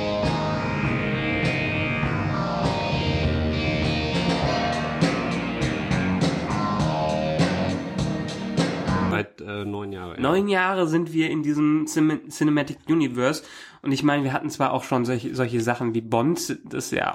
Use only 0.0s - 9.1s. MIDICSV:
0, 0, Header, 1, 5, 480
1, 0, Start_track
1, 0, Key_signature, -3, "major"
1, 0, Tempo, 595829
1, 1635, Time_signature, 4, 2, 24, 8
1, 7341, End_track
2, 0, Start_track
2, 0, Title_t, "String machine"
2, 0, Program_c, 0, 50
2, 0, Note_on_c, 0, 58, 69
2, 0, Note_on_c, 0, 63, 68
2, 0, Note_on_c, 0, 68, 68
2, 0, Note_on_c, 0, 72, 85
2, 1606, Note_off_c, 0, 68, 0
2, 1617, Note_off_c, 0, 72, 0
2, 1644, Note_on_c, 0, 72, 74
2, 1651, Note_on_c, 0, 67, 64
2, 2557, Note_off_c, 0, 58, 0
2, 2566, Note_off_c, 0, 63, 0
2, 2591, Note_off_c, 0, 72, 0
2, 2593, Note_on_c, 0, 58, 72
2, 2593, Note_on_c, 0, 63, 57
2, 2595, Note_on_c, 0, 75, 73
2, 3545, Note_off_c, 0, 58, 0
2, 3545, Note_off_c, 0, 63, 0
2, 3545, Note_off_c, 0, 67, 0
2, 3546, Note_off_c, 0, 75, 0
2, 3565, Note_on_c, 0, 55, 68
2, 3567, Note_on_c, 0, 70, 83
2, 3569, Note_on_c, 0, 63, 64
2, 3570, Note_on_c, 0, 58, 69
2, 7341, Note_off_c, 0, 55, 0
2, 7341, Note_off_c, 0, 58, 0
2, 7341, Note_off_c, 0, 63, 0
2, 7341, Note_off_c, 0, 70, 0
2, 7341, End_track
3, 0, Start_track
3, 0, Title_t, "Overdriven electric guitar"
3, 0, Program_c, 1, 29
3, 0, Note_on_c, 1, 44, 70
3, 0, Note_on_c, 1, 56, 60
3, 192, Note_on_c, 1, 63, 87
3, 437, Note_on_c, 1, 58, 67
3, 677, Note_on_c, 1, 51, 62
3, 910, Note_off_c, 1, 44, 0
3, 917, Note_off_c, 1, 58, 0
3, 920, Note_on_c, 1, 58, 60
3, 1153, Note_off_c, 1, 56, 0
3, 1154, Note_off_c, 1, 63, 0
3, 1157, Note_on_c, 1, 63, 71
3, 1393, Note_off_c, 1, 58, 0
3, 1396, Note_on_c, 1, 58, 63
3, 1634, Note_on_c, 1, 39, 70
3, 1637, Note_off_c, 1, 51, 0
3, 1880, Note_on_c, 1, 55, 64
3, 2118, Note_off_c, 1, 63, 0
3, 2121, Note_on_c, 1, 63, 72
3, 2353, Note_off_c, 1, 58, 0
3, 2356, Note_on_c, 1, 58, 68
3, 2590, Note_off_c, 1, 39, 0
3, 2596, Note_off_c, 1, 58, 0
3, 2598, Note_off_c, 1, 55, 0
3, 2599, Note_off_c, 1, 63, 0
3, 2599, Note_on_c, 1, 39, 68
3, 2844, Note_on_c, 1, 58, 60
3, 3085, Note_on_c, 1, 63, 70
3, 3312, Note_off_c, 1, 58, 0
3, 3322, Note_on_c, 1, 58, 65
3, 3546, Note_off_c, 1, 39, 0
3, 3556, Note_on_c, 1, 39, 94
3, 3559, Note_off_c, 1, 58, 0
3, 3560, Note_off_c, 1, 63, 0
3, 4029, Note_off_c, 1, 39, 0
3, 4029, Note_on_c, 1, 46, 116
3, 4505, Note_off_c, 1, 46, 0
3, 4507, Note_on_c, 1, 39, 96
3, 4744, Note_off_c, 1, 39, 0
3, 4756, Note_on_c, 1, 42, 91
3, 4989, Note_off_c, 1, 42, 0
3, 4999, Note_on_c, 1, 39, 62
3, 5189, Note_off_c, 1, 39, 0
3, 5229, Note_on_c, 1, 44, 100
3, 5465, Note_off_c, 1, 44, 0
3, 5467, Note_on_c, 1, 39, 100
3, 5943, Note_off_c, 1, 39, 0
3, 5956, Note_on_c, 1, 42, 104
3, 6188, Note_off_c, 1, 42, 0
3, 7151, Note_on_c, 1, 42, 101
3, 7341, Note_off_c, 1, 42, 0
3, 7341, End_track
4, 0, Start_track
4, 0, Title_t, "Fingered electric bass"
4, 0, Program_c, 2, 33
4, 0, Note_on_c, 2, 32, 68
4, 175, Note_off_c, 2, 32, 0
4, 189, Note_on_c, 2, 39, 101
4, 412, Note_off_c, 2, 39, 0
4, 444, Note_on_c, 2, 32, 73
4, 660, Note_off_c, 2, 32, 0
4, 670, Note_on_c, 2, 32, 82
4, 892, Note_off_c, 2, 32, 0
4, 912, Note_on_c, 2, 32, 80
4, 1134, Note_off_c, 2, 32, 0
4, 1154, Note_on_c, 2, 32, 93
4, 1375, Note_off_c, 2, 32, 0
4, 1393, Note_on_c, 2, 32, 81
4, 1615, Note_off_c, 2, 32, 0
4, 1633, Note_on_c, 2, 31, 78
4, 1854, Note_off_c, 2, 31, 0
4, 1879, Note_on_c, 2, 34, 78
4, 2098, Note_off_c, 2, 34, 0
4, 2120, Note_on_c, 2, 31, 85
4, 2338, Note_off_c, 2, 31, 0
4, 2355, Note_on_c, 2, 37, 83
4, 2576, Note_off_c, 2, 37, 0
4, 2601, Note_on_c, 2, 27, 77
4, 2819, Note_off_c, 2, 27, 0
4, 2837, Note_on_c, 2, 37, 84
4, 3057, Note_off_c, 2, 37, 0
4, 3079, Note_on_c, 2, 27, 84
4, 3298, Note_off_c, 2, 27, 0
4, 3315, Note_on_c, 2, 34, 76
4, 3536, Note_off_c, 2, 34, 0
4, 3561, Note_on_c, 2, 27, 88
4, 4006, Note_off_c, 2, 27, 0
4, 4031, Note_on_c, 2, 34, 92
4, 4481, Note_off_c, 2, 34, 0
4, 4522, Note_on_c, 2, 27, 82
4, 4742, Note_off_c, 2, 27, 0
4, 4760, Note_on_c, 2, 30, 91
4, 4981, Note_off_c, 2, 30, 0
4, 4997, Note_on_c, 2, 27, 85
4, 5220, Note_off_c, 2, 27, 0
4, 5236, Note_on_c, 2, 32, 88
4, 5459, Note_off_c, 2, 32, 0
4, 5478, Note_on_c, 2, 27, 90
4, 5924, Note_off_c, 2, 27, 0
4, 5959, Note_on_c, 2, 30, 104
4, 6180, Note_off_c, 2, 30, 0
4, 7149, Note_on_c, 2, 30, 80
4, 7341, Note_off_c, 2, 30, 0
4, 7341, End_track
5, 0, Start_track
5, 0, Title_t, "Drums"
5, 186, Note_on_c, 9, 36, 103
5, 192, Note_on_c, 9, 38, 72
5, 267, Note_off_c, 9, 36, 0
5, 273, Note_off_c, 9, 38, 0
5, 432, Note_on_c, 9, 43, 78
5, 512, Note_off_c, 9, 43, 0
5, 553, Note_on_c, 9, 43, 79
5, 634, Note_off_c, 9, 43, 0
5, 670, Note_on_c, 9, 36, 109
5, 677, Note_on_c, 9, 43, 86
5, 751, Note_off_c, 9, 36, 0
5, 757, Note_off_c, 9, 43, 0
5, 1034, Note_on_c, 9, 43, 83
5, 1115, Note_off_c, 9, 43, 0
5, 1151, Note_on_c, 9, 36, 101
5, 1154, Note_on_c, 9, 38, 76
5, 1231, Note_off_c, 9, 36, 0
5, 1235, Note_off_c, 9, 38, 0
5, 1271, Note_on_c, 9, 43, 70
5, 1352, Note_off_c, 9, 43, 0
5, 1390, Note_on_c, 9, 43, 76
5, 1471, Note_off_c, 9, 43, 0
5, 1631, Note_on_c, 9, 43, 93
5, 1634, Note_on_c, 9, 36, 111
5, 1712, Note_off_c, 9, 43, 0
5, 1715, Note_off_c, 9, 36, 0
5, 2117, Note_on_c, 9, 36, 100
5, 2123, Note_on_c, 9, 38, 77
5, 2197, Note_off_c, 9, 36, 0
5, 2203, Note_off_c, 9, 38, 0
5, 2354, Note_on_c, 9, 43, 84
5, 2354, Note_on_c, 9, 47, 84
5, 2435, Note_off_c, 9, 43, 0
5, 2435, Note_off_c, 9, 47, 0
5, 2482, Note_on_c, 9, 43, 81
5, 2482, Note_on_c, 9, 47, 85
5, 2562, Note_off_c, 9, 43, 0
5, 2562, Note_off_c, 9, 47, 0
5, 2595, Note_on_c, 9, 43, 78
5, 2597, Note_on_c, 9, 36, 113
5, 2675, Note_off_c, 9, 43, 0
5, 2678, Note_off_c, 9, 36, 0
5, 2959, Note_on_c, 9, 43, 89
5, 2959, Note_on_c, 9, 47, 78
5, 3040, Note_off_c, 9, 43, 0
5, 3040, Note_off_c, 9, 47, 0
5, 3080, Note_on_c, 9, 36, 101
5, 3083, Note_on_c, 9, 38, 58
5, 3160, Note_off_c, 9, 36, 0
5, 3164, Note_off_c, 9, 38, 0
5, 3328, Note_on_c, 9, 38, 73
5, 3408, Note_off_c, 9, 38, 0
5, 3444, Note_on_c, 9, 38, 83
5, 3525, Note_off_c, 9, 38, 0
5, 3561, Note_on_c, 9, 36, 115
5, 3562, Note_on_c, 9, 49, 118
5, 3641, Note_off_c, 9, 36, 0
5, 3643, Note_off_c, 9, 49, 0
5, 3804, Note_on_c, 9, 42, 78
5, 3885, Note_off_c, 9, 42, 0
5, 4038, Note_on_c, 9, 42, 104
5, 4042, Note_on_c, 9, 38, 115
5, 4118, Note_off_c, 9, 42, 0
5, 4122, Note_off_c, 9, 38, 0
5, 4278, Note_on_c, 9, 42, 74
5, 4359, Note_off_c, 9, 42, 0
5, 4519, Note_on_c, 9, 36, 107
5, 4522, Note_on_c, 9, 42, 97
5, 4600, Note_off_c, 9, 36, 0
5, 4603, Note_off_c, 9, 42, 0
5, 4759, Note_on_c, 9, 36, 106
5, 4761, Note_on_c, 9, 42, 73
5, 4839, Note_off_c, 9, 36, 0
5, 4841, Note_off_c, 9, 42, 0
5, 5003, Note_on_c, 9, 42, 87
5, 5007, Note_on_c, 9, 38, 101
5, 5083, Note_off_c, 9, 42, 0
5, 5087, Note_off_c, 9, 38, 0
5, 5122, Note_on_c, 9, 38, 33
5, 5202, Note_off_c, 9, 38, 0
5, 5235, Note_on_c, 9, 36, 100
5, 5237, Note_on_c, 9, 42, 63
5, 5316, Note_off_c, 9, 36, 0
5, 5317, Note_off_c, 9, 42, 0
5, 5474, Note_on_c, 9, 36, 109
5, 5474, Note_on_c, 9, 42, 96
5, 5554, Note_off_c, 9, 42, 0
5, 5555, Note_off_c, 9, 36, 0
5, 5710, Note_on_c, 9, 42, 64
5, 5791, Note_off_c, 9, 42, 0
5, 5951, Note_on_c, 9, 42, 90
5, 5955, Note_on_c, 9, 38, 112
5, 6031, Note_off_c, 9, 42, 0
5, 6035, Note_off_c, 9, 38, 0
5, 6194, Note_on_c, 9, 42, 71
5, 6274, Note_off_c, 9, 42, 0
5, 6430, Note_on_c, 9, 42, 95
5, 6433, Note_on_c, 9, 36, 101
5, 6510, Note_off_c, 9, 42, 0
5, 6513, Note_off_c, 9, 36, 0
5, 6671, Note_on_c, 9, 42, 72
5, 6676, Note_on_c, 9, 38, 32
5, 6752, Note_off_c, 9, 42, 0
5, 6756, Note_off_c, 9, 38, 0
5, 6905, Note_on_c, 9, 42, 87
5, 6909, Note_on_c, 9, 38, 102
5, 6986, Note_off_c, 9, 42, 0
5, 6990, Note_off_c, 9, 38, 0
5, 7149, Note_on_c, 9, 36, 103
5, 7149, Note_on_c, 9, 42, 67
5, 7229, Note_off_c, 9, 36, 0
5, 7229, Note_off_c, 9, 42, 0
5, 7341, End_track
0, 0, End_of_file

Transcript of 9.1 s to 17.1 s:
Seit äh, neun Jahre. Ja. Neun Jahre sind wir in diesem Cin- Cinematic Universe und ich meine, wir hatten zwar auch schon solche, solche Sachen wie Bond, das ja